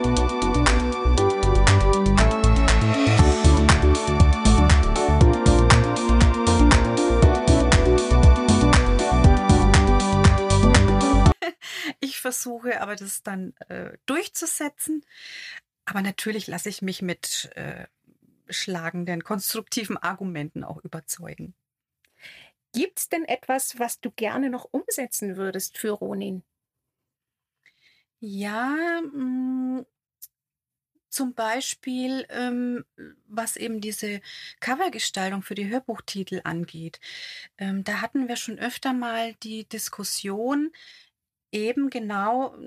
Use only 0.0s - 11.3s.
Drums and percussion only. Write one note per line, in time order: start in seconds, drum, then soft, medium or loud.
0.04 closed hi-hat soft
0.17 closed hi-hat medium
0.29 closed hi-hat soft
0.42 closed hi-hat medium
0.54 closed hi-hat soft
0.67 clap loud
0.67 closed hi-hat medium
0.80 closed hi-hat soft
0.92 closed hi-hat soft
1.18 closed hi-hat medium
1.30 closed hi-hat soft
1.43 closed hi-hat medium
1.55 closed hi-hat soft
1.68 clap loud
1.68 closed hi-hat medium
1.81 closed hi-hat soft
1.93 closed hi-hat medium
2.06 closed hi-hat soft
2.18 clap medium
2.18 closed hi-hat medium
2.31 closed hi-hat soft
2.44 closed hi-hat medium
2.56 closed hi-hat soft
2.69 clap loud
2.69 closed hi-hat medium
2.81 closed hi-hat soft
2.94 closed hi-hat soft
3.07 closed hi-hat soft
3.19 kick loud
3.19 closed hi-hat loud
3.19 crash loud
3.32 closed hi-hat soft
3.44 kick medium
3.44 open hi-hat loud
3.57 closed hi-hat soft
3.70 kick loud
3.70 clap loud
3.70 closed hi-hat loud
3.82 closed hi-hat soft
3.95 open hi-hat medium
4.07 closed hi-hat soft
4.20 kick loud
4.20 closed hi-hat loud
4.33 closed hi-hat soft
4.45 open hi-hat loud
4.45 high conga medium
4.58 closed hi-hat soft
4.71 kick loud
4.71 clap loud
4.71 closed hi-hat loud
4.83 closed hi-hat soft
4.96 open hi-hat medium
5.21 kick loud
5.21 closed hi-hat medium
5.33 closed hi-hat soft
5.46 kick medium
5.46 open hi-hat loud
5.46 high conga medium
5.59 closed hi-hat soft
5.71 kick loud
5.71 clap loud
5.71 closed hi-hat loud
5.84 closed hi-hat soft
5.96 open hi-hat medium
6.09 closed hi-hat soft
6.22 kick loud
6.22 clap medium
6.22 closed hi-hat medium
6.34 closed hi-hat soft
6.47 open hi-hat loud
6.59 closed hi-hat soft
6.72 kick loud
6.72 clap loud
6.72 closed hi-hat medium
6.85 closed hi-hat soft
6.97 open hi-hat medium
7.22 kick loud
7.22 closed hi-hat medium
7.35 closed hi-hat soft
7.48 kick medium
7.48 open hi-hat loud
7.60 closed hi-hat soft
7.73 kick loud
7.73 clap loud
7.73 closed hi-hat medium
7.86 closed hi-hat soft
7.98 open hi-hat medium
8.11 closed hi-hat soft
8.23 kick loud
8.23 closed hi-hat medium
8.36 closed hi-hat soft
8.48 open hi-hat loud
8.48 high conga medium
8.61 closed hi-hat soft
8.74 kick loud
8.74 clap loud
8.74 closed hi-hat medium
8.86 closed hi-hat soft
8.99 open hi-hat medium
9.24 kick loud
9.24 closed hi-hat medium
9.37 closed hi-hat soft
9.49 kick medium
9.49 open hi-hat loud
9.49 high conga medium
9.62 closed hi-hat soft
9.75 kick loud
9.75 clap loud
9.75 closed hi-hat medium
9.87 closed hi-hat soft
10.00 open hi-hat medium
10.13 closed hi-hat soft
10.25 kick loud
10.25 clap medium
10.25 closed hi-hat medium
10.38 closed hi-hat soft
10.50 open hi-hat loud
10.63 closed hi-hat soft
10.63 high conga medium
10.75 kick loud
10.75 clap loud
10.75 closed hi-hat medium
10.88 closed hi-hat soft
11.01 open hi-hat medium
11.26 kick loud
11.26 closed hi-hat medium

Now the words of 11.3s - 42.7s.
ich versuche aber das dann äh, durchzusetzen. Aber natürlich lasse ich mich mit äh, schlagenden, konstruktiven Argumenten auch überzeugen. Gibt es denn etwas, was du gerne noch umsetzen würdest für Ronin? Ja, mh, mm, zum Beispiel, ähm, was eben diese Covergestaltung für die Hörbuchtitel angeht. Ähm, da hatten wir schon öfter mal die Diskussion, eben genau